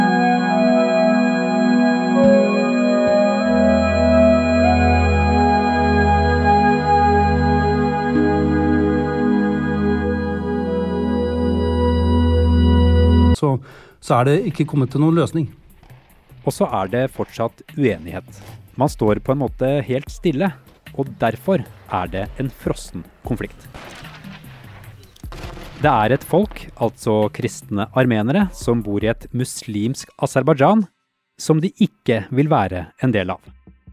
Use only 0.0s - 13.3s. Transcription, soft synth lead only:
\new Staff \with { instrumentName = "Soft synth lead" } { \time 4/4 \key e \major \tempo 4 = 72 fis''8 e''4. r8 cis''8 dis''4 | e''4. fis''8 gis''2~ | gis''2. r4 | b'4 cis''4 b'2 | }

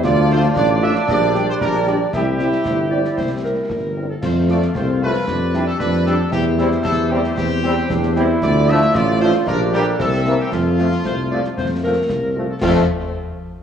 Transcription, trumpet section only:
\new Staff \with { instrumentName = "Trumpet section" } { \time 2/4 \key f \major \tempo 4 = 114 d''8 c''8 d''8 e''8 | d''8. c''16 bes'8 d''8 | g'2~ | g'4 r4 |
c''8 d''8 c''8 b'8~ | b'8. a'16 b'8 a'8 | g'8 e'8 a'8 g'8 | g'4. r8 |
d''8 e''8 d''8 c''8 | bes'8 g'8 a'8. g'16 | f'2~ | f'4 r4 |
f'8 r4. | }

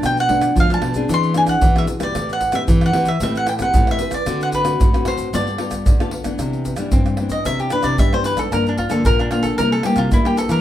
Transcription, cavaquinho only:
\new Staff \with { instrumentName = "Cavaquinho" } { \time 4/4 \key g \major \tempo 4 = 113 g''16 fis''8. f''16 a''8. c'''8 gis''16 fis''8 e''8 d''16~ | d''16 fis''8 e''8 fis''8 e''16 e''16 fis''16 g''16 fis''8 e''8 d''16~ | d''16 fis''16 b'4 c''8 d''4. r8 | \key c \major r4. r16 ees''16 e''16 g'16 b'16 d''16 e''16 c''16 b'16 a'16 |
bes'16 d'16 f'16 a'16 bes'16 d'16 f'16 a'16 bes'16 a'16 g'16 f'16 e'16 g'16 a'16 bes'16 | }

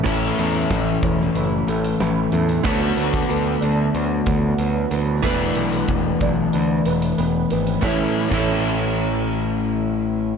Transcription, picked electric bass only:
\new Staff \with { instrumentName = "Picked electric bass" } { \clef bass \time 4/4 \key a \major \tempo 4 = 93 a,,8 e,8 a,,8 e,,8 fis,,8 a,,8 a,,8 e,8 | d,8 d,8 d,8 d,8 d,8 d,8 d,8 d,8 | e,,8 b,,8 e,,8 b,,8 d,8 e,,8 e,,8 gis,,8 | a,,16 r8 a,,2.~ a,,16 | }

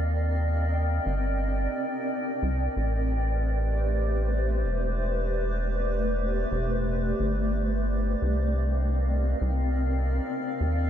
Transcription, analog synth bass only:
\new Staff \with { instrumentName = "Analog synth bass" } { \clef bass \time 4/4 \key c \mixolydian \tempo 4 = 88 ees,4. g,,4 r4 c,8 | a,,2~ a,,8. e,,4~ e,,16~ | e,,4. e,,4 g,,4. | c,4.~ c,16 c,4~ c,16 r8 ees,8 | }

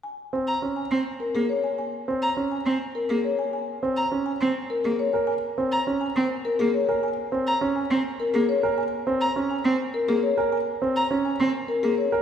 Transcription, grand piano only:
\new Staff \with { instrumentName = "Grand piano" } { \time 3/4 \key c \phrygian \tempo 4 = 103 r8 c'16 r16 des'16 r4. r16 | r8 c'16 r16 des'16 r4. r16 | r8 c'16 r16 des'16 r4. bes'16 | r8 c'16 r16 des'16 r4. bes'16 |
r8 c'16 r16 des'16 r4. bes'16 | r8 c'16 r16 des'16 r4. bes'16 | r8 c'16 r16 des'16 r4. bes'16 | }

